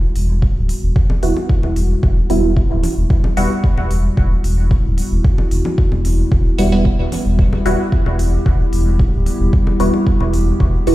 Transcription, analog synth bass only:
0.16 E1
0.56 D1
0.83 E1
1.23 E1
1.63 E1
2.03 E1
2.30 E1
2.70 D1
2.97 E1
3.37 E1
3.78 E1
4.17 E1
4.44 E1
4.85 D1
5.12 E1
5.51 E1
5.92 E1
6.32 E1
6.58 E1
6.99 E1
7.26 E1
7.66 E1
8.06 E1
8.46 E1
8.73 E1
9.13 D1
9.40 E1
9.80 E1
10.20 E1
10.60 E1
10.87 E1

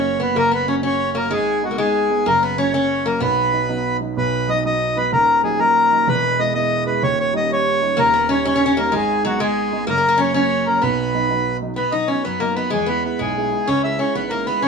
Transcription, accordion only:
Already playing: C#5
0.22 B4
0.38 A#4
0.55 B4
0.69 C#5
0.86 C#5
1.17 A#4
1.33 G#4
1.65 F#4
1.80 G#4
2.28 A#4
2.43 B4
2.59 C#5
2.75 C#5
3.06 A#4
3.22 B4
4.18 B4
4.50 D#5
4.66 D#5
4.97 B4
5.13 A#4
5.44 G#4
5.60 A#4
6.08 B4
6.40 D#5
6.55 D#5
6.87 B4
7.03 C#5
7.20 C#5
7.37 D#5
7.53 C#5
7.99 A#4
8.31 C#5
8.48 C#5
8.79 A#4
8.96 G#4
9.27 F#4
9.42 G#4
9.89 A#4
10.21 C#5
10.35 C#5
10.67 A#4
10.82 B4
11.76 B4
11.91 D#5
12.07 C#5
12.23 B4
12.40 A#4
12.55 B4
12.73 G#4
12.88 B4
13.05 B4
13.21 G#4
13.68 C#5
13.84 E5
14.00 C#5
14.15 B4
14.30 A#4
14.47 B4
14.63 C#5

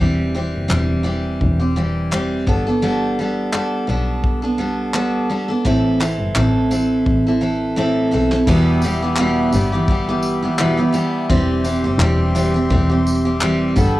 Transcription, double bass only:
0.00 E1
0.55 F#1
0.70 E1
1.41 E1
2.47 G1
3.88 B1
5.65 A1
6.19 G1
6.36 A1
7.06 A1
8.14 B1
8.47 E1
9.53 G1
11.30 E1
11.83 F#1
11.98 E1
12.71 E1
13.76 G1

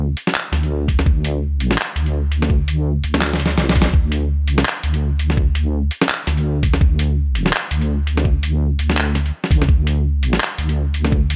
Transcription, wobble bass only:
Already playing: D2
0.52 D2
1.06 D2
1.96 D2
3.04 D2
3.57 C2
3.94 D2
4.44 C#2
4.84 D2
6.27 D2
6.81 D2
7.71 D2
8.79 D2
9.51 D2
9.69 D2
10.58 D2

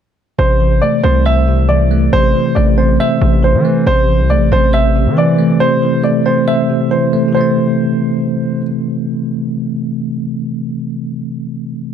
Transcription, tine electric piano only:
0.39 C3
0.61 E3
0.83 A3
1.03 C4
1.26 C5
1.48 C3
1.69 E3
1.91 A3
2.13 C3
2.35 E3
2.56 A3
2.78 C4
3.00 C5
3.22 C3
3.43 E3
3.65 A3
3.87 C3
4.09 E3
4.31 A3
4.52 C4
4.73 C5
4.96 C3
5.17 E3
5.39 A3
5.61 C3
5.82 E3
6.04 A3
6.26 C4
6.48 C5
6.69 C3
6.91 E3
7.13 A3
7.29 C3
7.33 E3
7.37 A3 C4

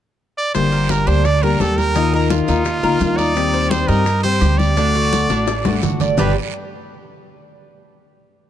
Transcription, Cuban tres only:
0.72 A#4
1.07 D4
1.43 A#4
1.61 G4
1.96 D#4
2.13 A#4
2.48 D#4
2.83 A#4
3.19 D#4
3.54 C5
3.88 D#4
4.24 C5
4.41 G4
4.77 D4
4.95 F#4
5.30 D4
5.65 F#4
6.01 D5
6.18 G3 D4 G4

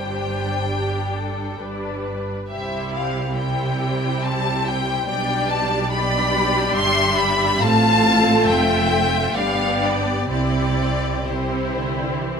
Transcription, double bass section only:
Already playing: G1
1.60 G1
2.51 C2
5.07 B1
6.76 G1
7.61 A1
8.47 F1
9.35 G1
10.30 C2

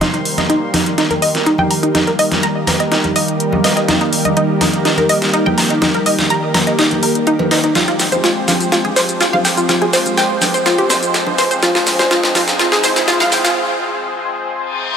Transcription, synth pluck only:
0.01 D#4
0.14 D#4
0.38 D#5
0.50 D#4
0.74 D#4
0.98 D#4
1.11 A#4
1.22 D#5
1.46 D#4
1.59 G5
1.71 A#5
1.83 D#4
1.95 D#4
2.07 A#4
2.19 D#5
2.43 A#5
2.67 A#5
2.80 D#5
2.92 D#4
3.16 D#5
3.64 D#5
3.77 D#5
3.88 D#4
4.01 D#4
4.25 D#5
4.37 D#4
4.61 D#4
4.85 D#4
4.98 A#4
5.09 D#5
5.34 D#4
5.46 G5
5.58 A#5
5.70 D#4
5.82 D#4
5.95 A#4
6.06 D#5
6.30 A#5
6.55 A#5
6.67 D#5
6.79 D#4
7.03 A#4
7.27 D#4
7.51 D#4
7.64 D#4
7.75 F4
7.88 F4
8.12 C5
8.24 F4
8.48 F4
8.72 F4
8.85 G#4
8.96 C5
9.21 F4
9.33 F5
9.45 G5
9.57 F4
9.69 F4
9.82 G#4
9.93 C5
10.17 G5
10.42 G5
10.54 C5
10.66 F4
10.78 G4
10.90 C5
11.38 C5
11.51 C5
11.63 F4
11.75 F4
11.99 C5
12.11 F4
12.35 F4
12.59 F4
12.72 G#4
12.84 C5
13.08 F4
13.20 F5
13.32 G5
13.44 F4

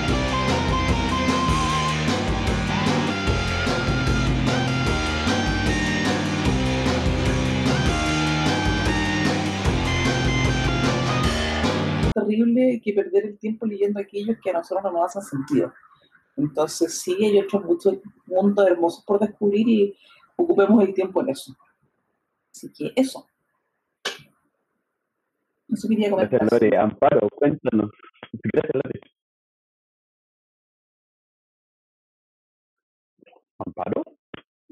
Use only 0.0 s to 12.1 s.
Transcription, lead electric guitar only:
0.13 D5
0.33 C5
0.52 A#4
0.73 C5
0.93 A#4
1.12 C5
2.70 G4 D#5
2.89 F4 D5
3.10 F5
4.49 G5
4.68 F5
5.29 G5
5.69 A#5
7.70 G5
7.89 F5
8.48 G5
8.88 A#5
9.87 C6
10.07 G5
10.28 C6
10.49 G5
10.68 F5
10.88 D5
11.09 D#5

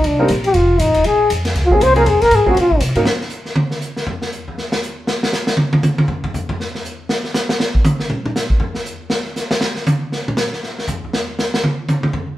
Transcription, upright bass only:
0.05 C2
0.30 A#1
0.54 F1
0.79 A1
0.89 F1
0.96 D#1
1.05 A#1
1.30 F2
1.55 C#2
1.80 C2
2.05 F2
2.14 C#2
2.22 A#1
2.31 G#2
2.46 muted upright bass stroke
2.54 A#2
2.80 C3
2.88 A#2
2.95 G#2

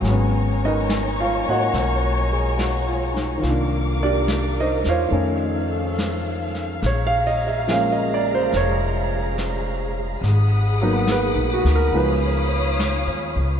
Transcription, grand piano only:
0.00 F#3 G#3
0.09 B3 C#4
0.65 D#4 A#4 B4 D#5
1.20 F4 F5
1.47 A#3 F#4 C#5 F#5
1.51 D#5
2.33 G#4
2.57 F#4
2.87 F4
3.14 D#4
3.38 D#3 F4
3.45 A#3
3.49 D4
4.03 D4 G4 A#4 D5
4.60 D#4 A#4 C5 D#5
4.89 F4 C5 C#5 F5
5.08 D#3 A3 D#4
5.13 C#4
6.86 C#5
7.07 F5
7.27 D#5
7.47 E5
7.67 F3 G#3 A#3 F5
7.72 C#4
7.92 D#5
8.14 D5
8.35 C5
8.57 C#5
10.81 F#3 A#3 B3 D#4
11.11 B4
11.34 D#4
11.53 F#4
11.75 A#4
11.94 F3 G#3 B3 D#4 B4

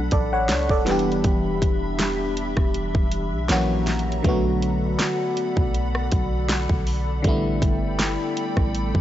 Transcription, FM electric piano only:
0.13 A4 D5
0.33 C#5 F#5
0.70 A4 D5
0.85 E3 G3 B3
0.90 D4 G4
3.49 E3 F#3 A#3 C#4 F#4
4.23 D3 F#3 A3
4.27 B3 F#4
7.22 D3 G3 A3
7.27 B3 E4

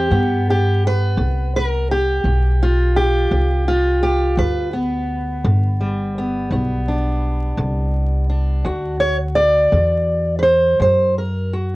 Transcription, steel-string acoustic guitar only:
Already playing: G4
0.11 G2 B3
0.50 G4
0.87 B4
1.18 D3
1.56 A#4
1.91 G4
2.25 G2
2.62 F4
2.96 G4
3.31 D3
3.68 F4
4.03 G4
4.38 G2 B4
4.73 B3
5.44 D3
5.80 G3
6.18 B3
6.52 G2 B3
6.88 D4
7.58 D3
8.30 D4
8.65 D2 F#4
9.00 C#5
9.35 D5
9.73 D3
10.39 B4 C5
10.80 D2 C5
11.18 A#4
11.53 F#4

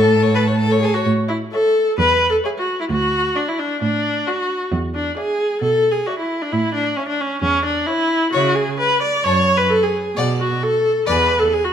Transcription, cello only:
Already playing: A2
1.06 A2
1.98 E2
2.90 D2
3.82 A2
4.72 E2
5.62 B2
6.53 A2
7.42 E2
8.34 C#3
9.25 F#2
10.16 B2
11.08 E2

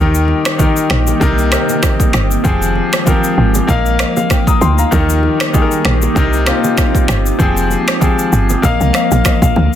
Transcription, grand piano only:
Already playing: D#3 D#4 G4
0.00 A#4
0.58 D#3 D#4 G4 A#4
1.20 C3 C4 D#4 A#4
1.51 C3 C4 D#4 A#4
2.44 F3 C4 G4 G#4
3.06 F3 C4 G4 A#4
3.67 A#3 A#4 D#5 F5
4.00 D#5
4.17 F5
4.47 A#5 D#6
4.61 G5 C6
4.78 F5 A#5
4.91 D#3 D#4 G4 A#4
5.53 D#3 D#4 G4 G#4
5.62 A#4
6.15 C3 C4 D#4 A#4
6.46 C3 C4 D#4 F4
7.38 F3 C4 G4 G#4
8.00 F3 C4 G4 G#4
8.62 A#3 A#4 D#5 F5
8.93 A#3 A#4 D#5 F5
9.25 D#5
9.42 F5

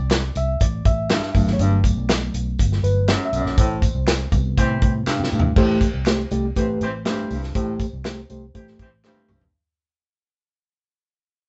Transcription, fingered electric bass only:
0.00 C2
0.36 C2
0.61 A1
0.86 A1
1.35 G1
1.47 G#1
1.59 G1
1.97 B1
2.34 B1
2.59 G1
2.83 G1
3.33 B1
3.45 A#1
3.58 A1
3.95 C2
4.32 C2
4.58 A2
4.82 A2
5.07 muted fingered electric bass stroke
5.19 C3
5.32 A2
5.56 A1
5.94 C2
6.31 C2
6.56 A1
6.81 A1
7.30 C2
7.55 A1
7.93 C2
8.30 C2
8.55 A1
8.80 A1
9.29 C2
9.41 A#1

